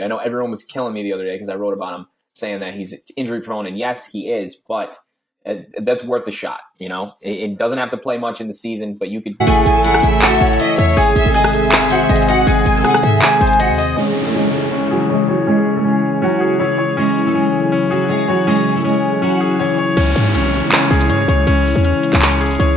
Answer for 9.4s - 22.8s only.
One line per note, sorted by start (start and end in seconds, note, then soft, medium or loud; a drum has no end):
9.40 10.93 C#3 medium
9.40 10.93 E3 medium
9.40 9.47 A3 loud
9.40 10.94 A3 medium
9.40 9.84 E4 medium
9.40 10.93 E4 medium
9.40 9.66 A4 medium
9.40 9.84 C#5 medium
9.40 10.60 E5 medium
9.47 9.65 A1 loud
9.47 10.41 A3 loud
9.47 9.74 G#4 loud
9.47 9.74 G#5 loud
9.47 closed hi-hat medium
9.66 10.02 A1 loud
9.66 9.83 G#5 medium
9.66 closed hi-hat medium
9.76 9.84 A4 medium
9.76 9.84 A5 medium
9.84 10.78 E4 medium
9.84 10.20 G#4 medium
9.84 10.02 F#5 medium
9.84 10.20 G#5 medium
9.84 closed hi-hat medium
9.94 cross-stick loud
10.03 10.39 A1 loud
10.03 10.56 E5 medium
10.03 closed hi-hat medium
10.22 10.58 F#4 medium
10.22 10.97 A4 loud
10.22 10.57 F#5 medium
10.22 clap loud
10.22 closed hi-hat medium
10.41 10.59 A1 loud
10.41 10.97 C#5 medium
10.41 closed hi-hat medium
10.47 closed hi-hat medium
10.53 closed hi-hat medium
10.60 10.77 E4 medium
10.60 10.77 D#5 medium
10.60 10.77 E5 medium
10.60 closed hi-hat loud
10.78 10.96 E2 loud
10.78 10.96 C#5 medium
10.78 10.97 E5 medium
10.78 closed hi-hat medium
10.97 11.15 G#1 loud
10.97 13.94 C3 medium
10.97 13.94 D#3 medium
10.97 13.94 G#3 medium
10.97 13.94 C4 medium
10.97 11.33 G#4 loud
10.97 11.25 G#4 medium
10.97 11.24 G#5 loud
10.97 closed hi-hat medium
11.16 11.25 G#1 loud
11.16 11.34 E5 medium
11.16 closed hi-hat medium
11.26 12.06 G#1 loud
11.26 11.34 A4 medium
11.26 11.34 A5 medium
11.34 11.70 G#4 medium
11.34 11.88 G#4 medium
11.34 11.52 D#5 medium
11.34 11.87 G#5 medium
11.34 closed hi-hat medium
11.44 cross-stick loud
11.53 12.24 E5 medium
11.53 closed hi-hat medium
11.72 12.45 G#4 medium
11.72 clap loud
11.72 closed hi-hat medium
11.90 12.09 F#4 medium
11.90 12.84 C5 medium
11.90 12.08 F#5 medium
11.90 closed hi-hat medium
12.09 12.45 G#1 loud
12.09 12.27 G#4 medium
12.09 12.27 D#5 medium
12.09 12.27 G#5 medium
12.09 closed hi-hat medium
12.16 closed hi-hat medium
12.22 closed hi-hat medium
12.28 12.46 F#4 medium
12.28 13.22 D#5 medium
12.28 12.46 F#5 medium
12.28 closed hi-hat medium
12.47 12.65 G#1 loud
12.47 12.83 G#4 loud
12.47 12.74 G#4 medium
12.47 12.74 G#5 loud
12.47 closed hi-hat medium
12.66 12.84 G#1 loud
12.66 12.84 G#5 medium
12.66 closed hi-hat medium
12.76 12.85 A4 medium
12.76 12.84 A5 medium
12.84 13.21 G#4 medium
12.84 13.20 G#4 medium
12.84 13.02 F#5 medium
12.84 13.20 G#5 medium
12.84 cross-stick medium
12.84 closed hi-hat medium
12.91 cross-stick loud
12.91 closed hi-hat medium
12.97 closed hi-hat medium
13.03 13.21 G#2 loud
13.03 13.21 E5 medium
13.03 closed hi-hat medium
13.22 13.97 G#4 medium
13.22 13.57 G#4 medium
13.22 13.57 G#5 medium
13.22 clap loud
13.22 closed hi-hat medium
13.41 13.71 G#1 loud
13.41 13.97 C5 medium
13.41 closed hi-hat soft
13.47 closed hi-hat medium
13.53 closed hi-hat medium
13.60 13.77 F#4 medium
13.60 13.77 D#5 medium
13.60 13.77 F#5 medium
13.60 closed hi-hat loud
13.69 13.96 D#2 loud
13.78 13.97 D#5 medium
13.78 13.96 D#5 medium
13.78 open hi-hat medium
13.97 19.93 C#3 medium
13.97 19.93 E3 medium
13.97 16.94 G#3 medium
13.97 14.24 G#3 medium
13.97 14.33 C#4 medium
13.97 19.93 E4 medium
13.97 14.24 G#4 loud
13.97 downlifter medium
14.26 14.34 A3 medium
14.26 14.34 A4 medium
14.34 14.88 G#3 medium
14.34 14.71 C#4 medium
14.34 14.87 G#4 medium
14.72 15.45 C#4 medium
14.91 15.09 F#3 medium
14.91 15.08 F#4 medium
14.91 15.84 G#4 medium
15.09 15.27 G#3 medium
15.09 15.27 G#4 medium
15.09 15.27 C#5 medium
15.28 15.46 F#3 medium
15.28 15.46 F#4 medium
15.28 16.22 C#5 medium
15.47 15.74 G#3 medium
15.47 15.83 C#4 loud
15.47 15.74 G#4 loud
15.75 15.84 A3 medium
15.75 15.84 A4 medium
15.84 16.20 G#3 medium
15.84 16.20 C#4 medium
15.84 16.20 G#4 medium
16.22 16.58 F#3 medium
16.22 16.96 C#4 medium
16.22 16.57 F#4 loud
16.41 17.34 G#4 medium
16.59 16.77 E3 medium
16.59 16.77 E4 medium
16.59 16.77 C#5 medium
16.78 17.72 C#5 medium
16.97 19.94 F#3 medium
16.97 17.24 G#3 medium
16.97 17.33 C#4 medium
16.97 17.24 G#4 loud
17.26 17.34 A3 medium
17.26 17.34 A4 medium
17.35 17.88 G#3 medium
17.35 17.70 C#4 medium
17.35 17.87 G#4 medium
17.72 18.46 C#4 medium
17.91 18.09 F#3 medium
17.91 18.08 F#4 medium
17.91 18.84 G#4 medium
18.09 18.27 G#3 medium
18.09 18.27 G#4 medium
18.09 18.27 C#5 medium
18.28 18.46 F#3 medium
18.28 18.46 F#4 medium
18.28 19.22 C#5 medium
18.47 18.74 G#3 medium
18.47 18.83 C#4 medium
18.47 18.74 G#4 loud
18.76 18.84 A3 medium
18.76 18.84 A4 medium
18.84 19.20 G#3 medium
18.84 19.21 C#4 medium
18.84 19.20 G#4 medium
19.22 19.58 F#3 medium
19.22 19.95 C#4 medium
19.22 19.57 F#4 medium
19.41 19.97 G#4 medium
19.60 19.77 E3 medium
19.60 19.77 E4 medium
19.60 19.77 C#5 medium
19.78 19.97 C#5 medium
19.97 20.15 C#2 loud
19.97 22.76 C#3 medium
19.97 22.76 E3 medium
19.97 22.76 G#3 medium
19.97 20.33 C#4 loud
19.97 22.76 E4 medium
19.97 closed hi-hat medium
19.97 crash medium
19.97 downlifter medium
20.16 20.36 G#2 loud
20.16 closed hi-hat medium
20.34 20.62 C2 loud
20.34 20.71 C#4 medium
20.34 closed hi-hat medium
20.53 closed hi-hat medium
20.72 21.45 C#4 medium
20.72 clap loud
20.72 closed hi-hat medium
20.91 21.11 C#2 loud
20.91 21.84 G#4 medium
20.91 closed hi-hat soft
21.01 closed hi-hat medium
21.09 21.27 G#2 loud
21.09 21.27 C#5 medium
21.09 closed hi-hat medium
21.28 21.46 C#2 loud
21.28 22.22 C#5 medium
21.28 closed hi-hat medium
21.47 21.75 C#2 loud
21.47 21.83 C#4 loud
21.47 closed hi-hat medium
21.66 open hi-hat medium
21.76 21.94 E2 loud
21.84 22.20 C#4 medium
21.84 closed hi-hat medium
22.03 closed hi-hat medium
22.13 22.58 C#2 loud
22.13 clap medium
22.22 22.76 C#4 medium
22.22 clap loud
22.22 closed hi-hat medium
22.41 22.76 G#4 medium
22.41 closed hi-hat soft
22.46 closed hi-hat soft
22.51 closed hi-hat medium
22.55 closed hi-hat medium
22.60 22.76 C#2 loud
22.60 22.76 C#5 medium
22.60 closed hi-hat medium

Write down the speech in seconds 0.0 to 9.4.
I know everyone was killing me the other day because I wrote about him saying that he's injury prone, and yes, he is, but that's worth the shot. You know, it, it doesn't have to play much in the season, but you could